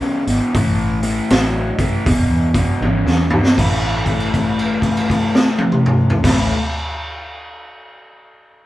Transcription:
Already playing: E2 C#3
0.27 G#1 E2 B2, open hi-hat
0.55 A1 A2 E3, kick, open hi-hat
1.03 A2 E3, open hi-hat
1.30 A1 A2 F#3, snare, open hi-hat
1.79 A2 E3, kick, open hi-hat
2.06 E1 E2 B2, kick, open hi-hat
2.30 E2
2.54 E2 B2, kick, open hi-hat
2.81 G#1 E2 C#3, high tom
3.06 E2, snare
3.30 E2 B2, mid tom
3.45 snare
3.57 A1 A2 E3 A3, kick, crash
4.06 kick, crash
4.20 crash
4.34 kick, crash
4.59 crash
4.82 kick, crash
4.97 crash
5.10 kick, crash
5.35 snare
5.59 high tom
5.72 mid tom
5.86 mid tom
6.10 floor tom
6.23 A1 A2 E3, kick, snare, crash
6.27 A3

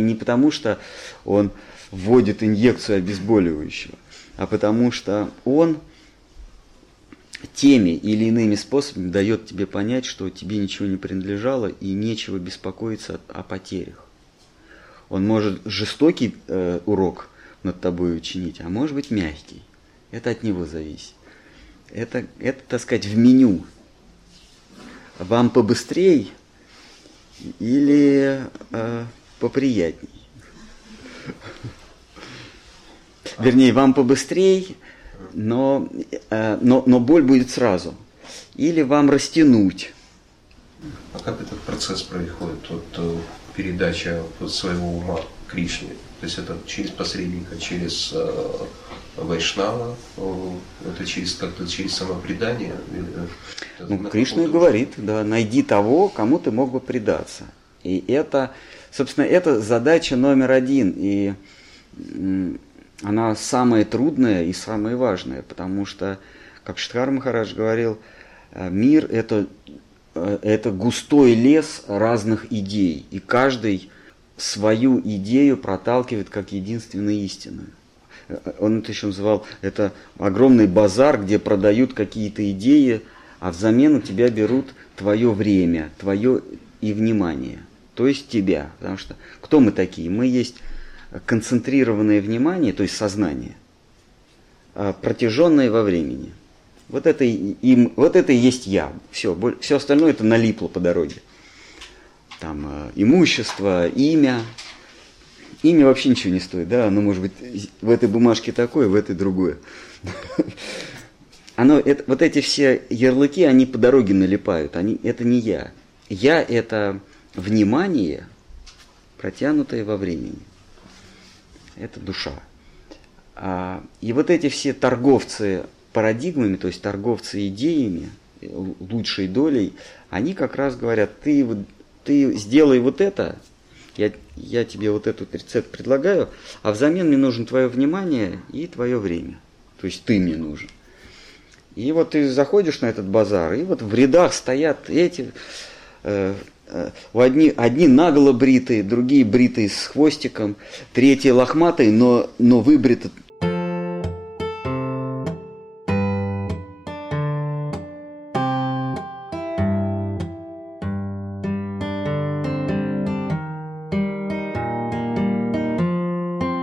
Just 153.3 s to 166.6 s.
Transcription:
153.42 F3 A4
154.04 muted steel-string acoustic guitar stroke
154.40 A4
154.65 C3
155.26 muted steel-string acoustic guitar stroke
155.88 G2 B4
156.49 muted steel-string acoustic guitar stroke
156.87 D4
157.11 D3
157.73 muted steel-string acoustic guitar stroke
158.35 C3 G4
158.96 muted steel-string acoustic guitar stroke
159.32 E4
159.58 G2
160.20 muted steel-string acoustic guitar stroke
160.82 G2
161.44 G3
161.81 D4
162.05 D3
162.44 C4
162.68 G3
163.06 D4
163.30 D#3
163.92 G3
164.30 D#4
164.55 A#2
164.92 A#3
165.16 G3
165.54 D#4
165.78 F3
166.41 C4

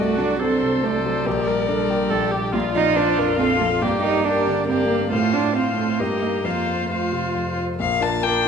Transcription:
Already playing: C2 A3 F#4 A4
0.00 D5
0.18 F#3 D4
0.39 C4 D4 A4 C5
0.61 C3 A4
0.83 C2 A3 C5 D5
1.05 F#3 G3
1.25 A#1 G4 A#4
1.47 G3 A#4
1.68 D4 A4 A#4
1.90 A#2 G4
2.10 A#1 A4
2.31 G3 G4
2.52 A#1 A#3 F4 D5
2.75 F3 D#4
2.96 D4 F4 C5
3.18 F2 A#4
3.38 A#1 C4 A4 F5
3.60 F3 A#3
3.82 G2 A#3 G4 D5
4.03 A#3 D#4
4.25 D4 G4 A#4 D5
4.47 D3
4.68 G2 C4 G4 A#4 D5
4.89 A#3
5.11 A2 A3 F4 C5 F5
5.33 C4 D4
5.54 C4 F4 C5 F5
5.76 A3
5.98 G2 A#3 G4 A#4 D#5
6.21 A#3 D#4 D#5
6.44 F2 A#3 F4 C5 F5
6.67 C4
6.82 A#3
6.89 A3 F4 C5 F5
7.12 C3
7.35 F2
7.57 C4
7.79 A#1 A#3 A#4 F5
8.00 D4 F4 A#4 A5
8.22 D4 F4 A#4 G5
8.44 D4 F4

